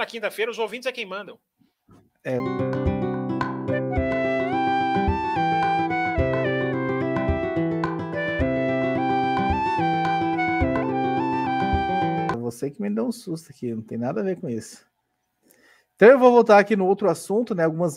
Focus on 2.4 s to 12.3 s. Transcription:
Already playing: C3 G3 G4 C6
2.46 F#4
2.59 C3
2.73 D4, calabash click
2.86 G3, calabash thump
3.02 F#4
3.14 calabash click
3.29 E4
3.41 E4, calabash click
3.68 C3 D5, calabash click
3.91 F#5
3.96 C3 E5, calabash thump
4.11 A4, calabash click
4.24 G4
4.40 F#4, calabash click
4.52 E4 G5
4.67 G4, calabash click
4.80 E4
4.95 G3, calabash click
5.07 G4 A5, calabash thump
5.24 F#4
5.36 E3 G5, calabash click
5.52 A4
5.63 G4, calabash click
5.79 E4
5.89 B4 F#5, calabash click
6.05 E4, calabash click
6.16 C3 E5, calabash thump
6.34 A4, calabash click
6.44 G4 D5
6.61 F#4, calabash click
6.65 D5
6.73 E4 C5
6.89 G4, calabash click
7.01 E4 E5
7.16 G3, calabash click
7.28 G4, calabash thump
7.43 F#4
7.56 E3, calabash click
7.71 A4
7.84 G4, calabash click
7.99 E4
8.13 B4 D5, calabash click
8.27 E4, calabash click
8.39 C3 E5, calabash thump
8.56 A4
8.68 G4
8.82 F#4, calabash click
8.95 E4 G5
9.09 G4, calabash click
9.23 E4
9.37 G3, calabash click
9.49 G4 A5, calabash thump
9.66 F#4
9.78 E3 G5, calabash click
9.93 A4
10.05 G4, calabash click
10.21 E4
10.33 B4, calabash click
10.37 F#5
10.48 E4, calabash click
10.60 C3 E5, calabash thump, calabash click
10.76 A4, calabash click
10.83 A5
10.89 G4 G5
11.04 F#4
11.17 E4 A5
11.32 G4, calabash click
11.45 E4 G5, calabash click
11.60 G3, calabash click
11.73 G4, calabash thump
11.89 F#3
12.01 E3, calabash click
12.17 A4
12.29 G4, calabash click

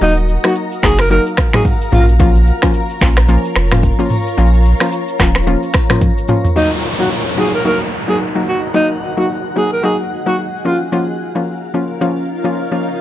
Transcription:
Already playing: F#4 A#4 A#5
0.01 D#1 F#3 A#3 D#4 F#4 F5, shaker
0.17 shaker
0.29 shaker
0.44 F#3 A#3 D#4 F#4, finger snap, cross-stick, shaker
0.55 shaker
0.72 shaker
0.82 F#1 F#3 A#3 D#4 F#4 G#4, finger snap, kick, cross-stick, clap, shaker
0.99 A#4, finger snap, cross-stick, shaker
1.10 F#3 A#3 D#4 F#4 A#4, shaker
1.26 shaker
1.37 finger snap, kick, cross-stick, shaker
1.53 F#3 A#3 D#4 F#4 G#4, finger snap, cross-stick, mid tom, shaker
1.65 kick, shaker
1.81 shaker
1.92 A#1 F3 A#3 C#4 F4 C#5, mid tom, shaker
2.09 shaker
2.19 F3 A#3 C#4 F4, kick, shaker
2.35 shaker
2.47 shaker
2.62 F3 A#3 C#4 F4, finger snap, kick, cross-stick, shaker
2.74 shaker
2.90 shaker
3.01 A#1 F3 A#3 C#4 F4, finger snap, kick, cross-stick, clap, shaker
3.17 finger snap, cross-stick, shaker
3.29 F3 A#3 C#4 F4, shaker
3.45 shaker
3.56 F1, finger snap, cross-stick, shaker
3.72 F3 A#3 C#4 F4, finger snap, cross-stick, mid tom, shaker
3.83 kick, shaker
3.99 F3 A#3 C#4 F4, shaker
4.10 mid tom, shaker
4.27 shaker
4.37 A#1 F3 A#3 C#4 F4, shaker
4.53 shaker
4.65 shaker
4.80 F3 A#3 C#4 F4, finger snap, cross-stick, shaker
4.92 shaker
5.08 shaker
5.19 D#1 F3 A#3 C#4 F4, finger snap, kick, cross-stick, clap, shaker
5.35 finger snap, cross-stick, shaker
5.47 F3 A#3 C#4 F4, shaker
5.63 shaker
5.74 finger snap, kick, cross-stick, open hi-hat, shaker
5.90 F3 A#3 C#4 F4, finger snap, cross-stick, mid tom, shaker
6.01 kick, high tom, shaker
6.18 shaker
6.28 F3 A#3 C#4 F4, mid tom, shaker
6.45 floor tom, shaker
6.56 F#3 A#3 D#4 F#4 A#4 F#5, downlifter
6.99 F#3 A#3 D#4 F#4
7.37 F#3 A#3 D#4 F#4 G#4
7.55 A#4
7.65 F#3 A#3 D#4 F#4 A#4
8.08 F#3 A#3 D#4 F#4 G#4
8.35 F#3 A#3 D#4 F#4
8.48 F#4
8.74 F#3 A#3 D#4 F#4 G#4
9.17 F#3 A#3 D#4 F#4
9.56 F#3 A#3 D#4 F#4 G#4
9.73 A#4
9.83 F#3 A#3 D#4 F#4 G#4
10.26 F#3 A#3 D#4 F#4
10.65 F3 A#3 C#4 F4 A#4 F5
10.92 F3 A#3 C#4 F4, swell
11.35 F3 A#3 C#4 F4
11.74 F3 A#3 C#4 F4
12.01 F3 A#3 C#4 F4
12.44 F3 A#3 C#4 F4
12.72 F3 A#3 C#4 F4

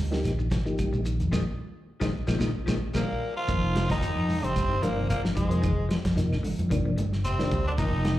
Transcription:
Already playing: D2
0.11 D3 F3 A#3 D#4 G4, snare, shekere
0.24 A#1, snare, closed hi-hat, high conga, claves, shekere
0.39 D#3, shekere
0.51 G#1 F3, kick, snare, closed hi-hat, high conga, shekere
0.65 D#3 F3 A#3 D#4 G4, shekere
0.78 kick, closed hi-hat, high conga, claves, shekere
0.93 A#1 F3, high conga, shekere
1.05 D#3, closed hi-hat, shekere
1.20 F2, closed hi-hat, shekere
1.32 A#1 A#2 D#3 F3 G#3 A#3 D#4, kick, snare, high conga, claves, shekere
2.00 A#1 A#2 D#3 F3 G#3 A#3 D#4, kick, snare, high conga, claves, shekere
2.27 A#1 A#2 D#3 F3 G#3 A#3 D#4, kick, snare, high conga, claves, shekere
2.39 A#1 A#2 D#3 F3 G#3 A#3 D#4, kick, snare, high conga, claves, shekere
2.66 A#1 A#2 D#3 F3 G#3 A#3 D#4, kick, snare, high conga, claves, shekere
2.93 A#1 A#2 D#3 F3 G#3 A#3 D#4, kick, snare, high conga, claves, shekere
3.37 F3 F4
3.48 F1 C3 D#3 F3 A#3 D#4, kick, closed hi-hat, low conga, claves, shekere
3.76 snare, closed hi-hat, high conga, claves, shekere
3.89 F1 D#3 F3 D#4, kick, snare, closed hi-hat
4.01 D#3, closed hi-hat, shekere
4.16 F2, claves
4.29 open hi-hat, high conga, low conga, shekere
4.42 F1 C3 D3 C4, closed hi-hat, low conga
4.56 G1, kick, closed hi-hat, high conga, claves, shekere
4.69 D#3
4.82 G1 A#2 F3 A#3 D4, closed hi-hat, high conga, shekere
4.96 C3 D#3 F3 A#3 C4
5.09 G1 A#2 A#3, closed hi-hat, claves, shekere
5.23 F3, snare
5.35 F2 G#2 D#3 G#3, kick, closed hi-hat, high conga, shekere
5.50 C3 F3 A#3 C4, closed hi-hat
5.62 F1 D#3, kick, closed hi-hat, low conga, claves, shekere
5.89 F3, snare, closed hi-hat, high conga, claves, shekere
6.05 F2, kick, snare, closed hi-hat
6.16 C3 D#3 F3 A#3 D#4, snare, closed hi-hat, shekere
6.31 G#1, snare, claves
6.43 D3, open hi-hat, high conga, low conga, shekere
6.59 F2, closed hi-hat, high conga, low conga
6.70 G1 C3 D#3 F3 A#3 D4, kick, closed hi-hat, high conga, claves, shekere
6.85 F3
6.98 G1 D3, closed hi-hat, high conga, shekere
7.13 snare
7.25 F1 C3 C4, closed hi-hat, claves, shekere
7.39 C3 D#3 F3 A#3 D4, snare
7.51 D2 G3, kick, closed hi-hat, shekere
7.67 D3 D4
7.78 F1 C3 D#3 F3 A#3 D#4, kick, closed hi-hat, low conga, claves, shekere
8.05 snare, closed hi-hat, high conga, claves, shekere

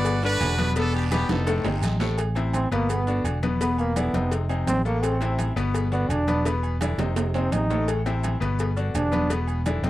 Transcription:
Already playing: G1 B2 B3 F#4 B4 D5
0.05 cowbell, high conga, low agogo, long guiro, maracas
0.23 D3 D4 F#4 B4, high conga, low agogo, maracas
0.40 E1, cowbell, high conga, low timbale, low agogo, short guiro, maracas
0.58 B2 B3 B4, cowbell, high conga, short guiro, maracas
0.76 B2 B3 D4 A4 B4, cowbell, low agogo, long guiro, maracas
0.94 G4, high conga, low agogo, maracas
1.11 B2 B3 G4 B4, cowbell, high conga, low agogo, short guiro, maracas
1.29 F1 C4 D#4 A4, cowbell, high bongo, high conga, high timbale, short guiro, maracas
1.47 A2 A3 A4, cowbell, high conga, high timbale, low agogo, long guiro, maracas
1.64 G1 C3 C4 D#4, low bongo, high conga, low timbale, low agogo, maracas
1.82 A1, cowbell, high conga, low agogo, short guiro, maracas
2.00 A2 A3 A4, low bongo, high conga, low timbale, short guiro, maracas
2.18 cowbell, high conga, low agogo, maracas
2.35 C3 C4 E4, cowbell, high conga, low agogo, maracas
2.53 C4, cowbell, high conga, low agogo, maracas
2.71 G1 B2 A#3 B3 B4, cowbell, high conga, maracas
2.89 B3, cowbell, high conga, low agogo, maracas
3.07 D3 D4 F#4, high conga, low agogo, maracas
3.24 E1, cowbell, high conga, low agogo, maracas
3.43 B2 B3 B4, cowbell, high conga, maracas
3.61 B2 B3 B4, cowbell, low agogo, maracas
3.78 A#3, high conga, low agogo, maracas
3.96 D3 B3 D4 E4, cowbell, high conga, low agogo, maracas
4.13 F1 C3 C4 D#4, cowbell, high conga, maracas
4.31 cowbell, high conga, low agogo, maracas
4.49 C3 C4 D#4, high conga, low agogo, maracas
4.67 A1 C4, cowbell, high conga, low timbale, low agogo, maracas
4.85 A2 A3 A#3 A4, maracas
5.03 C4, cowbell, high conga, low agogo, maracas
5.21 C3 C4 E4, cowbell, high conga, low agogo, maracas
5.39 cowbell, high conga, low agogo, maracas
5.56 G1 B2 B3 B4, cowbell, high conga, maracas
5.74 cowbell, high conga, low agogo, maracas
5.92 D3 B3 D4 F#4, high conga, low agogo, maracas
6.09 E1 D4, cowbell, high conga, low agogo, maracas
6.27 B2 B3 B4, cowbell, high conga, maracas
6.45 B2 B3 B4, cowbell, high timbale, low agogo, maracas
6.63 high conga, low agogo, maracas
6.81 D3 D4 E4, cowbell, high conga, high timbale, low agogo, maracas
6.98 F1 C3 C4 D#4, cowbell, high conga, low timbale, maracas
7.16 cowbell, low timbale, low agogo, maracas
7.34 C3 C4 D#4, high conga, low timbale, low agogo, maracas
7.52 A1 D#4, cowbell, high conga, low timbale, low agogo, maracas
7.70 A2 A3 A4, high conga, low timbale, maracas
7.88 cowbell, high conga, low agogo, maracas
8.06 C3 C4 E4, cowbell, high conga, low agogo, maracas
8.24 cowbell, high conga, low agogo, maracas
8.40 G1 B2 B3 B4, cowbell, high conga, maracas
8.59 cowbell, high conga, low agogo, maracas
8.76 D3 B3 D4 F#4, high conga, low agogo, maracas
8.94 E1 D4, cowbell, high conga, low timbale, low agogo, maracas
9.12 B2 B3 B4, cowbell, high conga, maracas
9.30 B2 B3 B4, cowbell, high conga, low agogo, maracas
9.47 high conga, low agogo, maracas
9.66 D3 D4 E4, cowbell, high conga, low agogo, maracas
9.82 F1 C3 C4 D#4, cowbell, high conga, maracas

